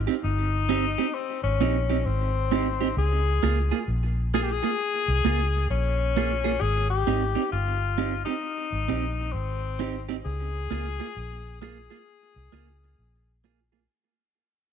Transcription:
0.07 C4 D#4 G4
0.24 G1 D#4
0.69 C4 D#4 G4
0.98 C4 D#4 G4
1.14 C4
1.43 G#1 C#4
1.61 A#1 C4 D#4 G4
1.89 C4 D#4 G4
2.05 G#1 C4
2.52 C4 D#4 G4
2.81 C4 D#4 G4
2.97 C#2 G#4
3.43 C#2 A#3 F4 G#4
3.71 A#3 F4 G#4
3.88 A#1
4.34 A#3 F4 G#4
4.43 G4
4.51 G#4
4.63 A#3 F4 G#4
5.08 C2
5.25 C#2 A#3 F4 G#4
5.70 A#1 C#4
6.16 A#3 F4 G#4
6.44 A#3 F4 G#4
6.61 G#1 G#4
6.90 G4
7.07 G#1 C4 D#4 G4
7.35 C4 D#4 G4
7.52 G1 F4
7.98 C4 D#4 G4
8.25 C4 D#4 G4
8.72 G#1
8.88 A#1 C4 D#4 G4
9.32 G#1 C4
9.79 C4 D#4 G4
10.09 C4 D#4 G4
10.24 C#2 G#4
10.71 C#2 A#3 F4 G#4
11.00 A#3 F4 G#4
11.17 A#1
11.61 A#3 F4 G#4
11.90 A#3 F4 G#4
12.36 C2
12.52 C#2 A#3 F4 G#4
12.99 A#1
13.44 A#3 F4 G#4
13.72 A#3 F4 G#4

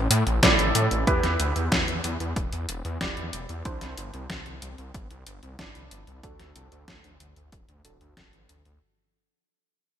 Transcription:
Already playing: E4 A4 C5
0.10 A2, closed hi-hat
0.27 A1, closed hi-hat
0.43 A2 E4 A4 D5, kick, snare, closed hi-hat
0.59 A1, closed hi-hat
0.75 A2, closed hi-hat
0.91 A1, closed hi-hat
1.07 E2 E4 G4 B4, kick, closed hi-hat
1.23 E2, snare, closed hi-hat
1.40 D2, closed hi-hat
1.56 E2, closed hi-hat
1.72 E2, kick, snare, closed hi-hat
1.88 E2, closed hi-hat
2.04 E2, closed hi-hat
2.20 E2, closed hi-hat
2.36 E1, kick, closed hi-hat
2.53 E2, closed hi-hat
2.69 E1, closed hi-hat
2.85 E2, closed hi-hat
3.01 E1 E4 G4 D5, kick, snare, closed hi-hat
3.17 E2, closed hi-hat
3.33 E1, closed hi-hat
3.49 E2, closed hi-hat
3.65 C2 D4 E4 C5, kick, closed hi-hat
3.81 C2, snare, closed hi-hat
3.98 G1, closed hi-hat
4.14 C2, closed hi-hat
4.30 C2, kick, snare, closed hi-hat
4.46 C2, closed hi-hat
4.62 C2, closed hi-hat
4.78 C2, closed hi-hat
4.94 G1, kick, closed hi-hat
5.11 C2, closed hi-hat
5.27 G1, closed hi-hat
5.43 C2, closed hi-hat
5.59 G1 D4 E4 D5, kick, snare, closed hi-hat
5.75 C2, closed hi-hat
5.91 G1, closed hi-hat
6.07 C2, closed hi-hat
6.23 D2 D4 F#4 A4, kick, closed hi-hat
6.40 D2, snare, closed hi-hat
6.56 C2, closed hi-hat
6.72 D2, closed hi-hat
6.88 D2, kick, snare, closed hi-hat
7.04 D2, closed hi-hat
7.20 D2, closed hi-hat
7.36 D2, closed hi-hat
7.52 D1, kick, closed hi-hat
7.69 D2, closed hi-hat
7.85 D1 D4 F#4 A4, closed hi-hat
8.01 D2, closed hi-hat
8.17 D1, kick, snare, closed hi-hat
8.33 A1, closed hi-hat
8.49 D2, closed hi-hat
8.65 D2, closed hi-hat

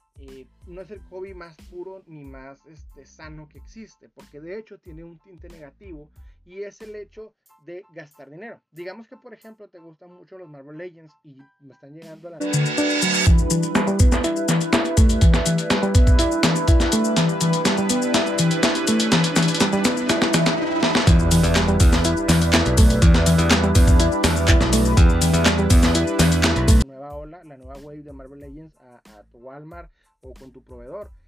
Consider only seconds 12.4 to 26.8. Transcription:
Already playing: A3 D4 F#4 B4, reverse cymbal
12.41 shaker
12.53 D3, shaker
12.66 shaker
12.78 D4, shaker
12.90 shaker
13.02 F#3, shaker
13.14 shaker
13.26 E3 G3 D4 E4 B4, kick, closed hi-hat, riser, shaker
13.38 shaker
13.50 E3, closed hi-hat, shaker
13.63 closed hi-hat, shaker
13.75 G3, snare, closed hi-hat, shaker
13.87 G3, shaker
13.99 B3, kick, closed hi-hat, shaker
14.12 snare, shaker
14.24 E4, closed hi-hat, shaker
14.36 shaker
14.48 E3, snare, closed hi-hat, shaker
14.61 closed hi-hat, shaker
14.73 E4, snare, closed hi-hat, shaker
14.85 closed hi-hat, shaker
14.97 A3, kick, closed hi-hat, shaker
15.09 closed hi-hat, shaker
15.21 E3, kick, closed hi-hat, shaker
15.34 snare, shaker
15.46 E3, closed hi-hat, shaker
15.58 closed hi-hat, shaker
15.70 G3, snare, closed hi-hat, shaker
15.83 G3, shaker
15.95 B3, kick, closed hi-hat, shaker
16.07 kick, shaker
16.19 E4, closed hi-hat, shaker
16.32 shaker
16.43 E3, snare, closed hi-hat, shaker
16.56 shaker
16.68 E4, kick, closed hi-hat, shaker
16.80 snare, shaker
16.92 A3, closed hi-hat, shaker
17.04 shaker
17.16 E3, snare, closed hi-hat, shaker
17.29 shaker
17.41 E3, closed hi-hat, shaker
17.53 closed hi-hat, shaker
17.65 G3, snare, closed hi-hat, shaker
17.77 G3, shaker
17.90 B3, closed hi-hat, shaker
18.02 shaker
18.14 E4, snare, closed hi-hat, shaker
18.26 shaker
18.38 E3, closed hi-hat, shaker
18.51 closed hi-hat, shaker
18.63 E4, snare, closed hi-hat, shaker
18.75 closed hi-hat, shaker
18.87 A3, closed hi-hat, shaker
19.00 closed hi-hat, shaker
19.12 E3, snare, closed hi-hat, shaker
19.24 closed hi-hat, shaker
19.36 E3, snare, closed hi-hat, shaker
19.42 closed hi-hat
19.48 closed hi-hat, shaker
19.54 closed hi-hat
19.60 G3, snare, closed hi-hat, shaker
19.73 G3, shaker
19.85 B3, snare, closed hi-hat, shaker
19.97 shaker
20.09 E4, snare, closed hi-hat, swell, shaker
20.21 snare, shaker
20.33 E3, snare, closed hi-hat, shaker
20.46 snare, closed hi-hat, shaker
20.83 snare
20.95 snare
21.07 E2 E3 G3 D4 E4 B4, kick, closed hi-hat, impact, shaker
21.19 shaker
21.31 E3, closed hi-hat, open hi-hat, shaker
21.43 E2, closed hi-hat, shaker
21.56 G3, snare, clap, closed hi-hat, shaker
21.68 G3, shaker
21.80 E2 B3, kick, closed hi-hat, open hi-hat, shaker
21.92 snare, shaker
22.04 E4, closed hi-hat, shaker
22.17 shaker
22.28 E2 E3, snare, closed hi-hat, open hi-hat, shaker
22.41 closed hi-hat, shaker
22.53 E4, snare, clap, closed hi-hat, shaker
22.65 B1, closed hi-hat, shaker
22.77 A3, kick, closed hi-hat, open hi-hat, shaker
22.90 closed hi-hat, shaker
23.02 E2 E3, kick, closed hi-hat, shaker
23.14 snare, shaker
23.26 E3, closed hi-hat, open hi-hat, shaker
23.38 E2, closed hi-hat, shaker
23.51 G3, snare, clap, closed hi-hat, shaker
23.63 G3, shaker
23.75 E2 B3, kick, closed hi-hat, open hi-hat, shaker
23.88 kick, shaker
24.00 E4, closed hi-hat, shaker
24.12 shaker
24.24 E2 E3, snare, closed hi-hat, open hi-hat, shaker
24.36 shaker
24.48 E4, kick, clap, closed hi-hat, shaker
24.61 B1, snare, shaker
24.73 A3, closed hi-hat, open hi-hat, shaker
24.85 shaker
24.97 E2 E3, kick, closed hi-hat, shaker
25.09 shaker
25.21 E3, closed hi-hat, open hi-hat, shaker
25.33 E2, closed hi-hat, shaker
25.46 G3, snare, clap, closed hi-hat, shaker
25.58 G3, shaker
25.70 E2 B3, kick, closed hi-hat, open hi-hat, shaker
25.83 snare, shaker
25.95 E4, closed hi-hat, shaker
26.07 shaker
26.19 E2 E3, snare, closed hi-hat, open hi-hat, shaker
26.32 closed hi-hat, shaker
26.44 E4, snare, clap, closed hi-hat, shaker
26.56 B1, closed hi-hat, shaker
26.68 A3, kick, closed hi-hat, open hi-hat, shaker

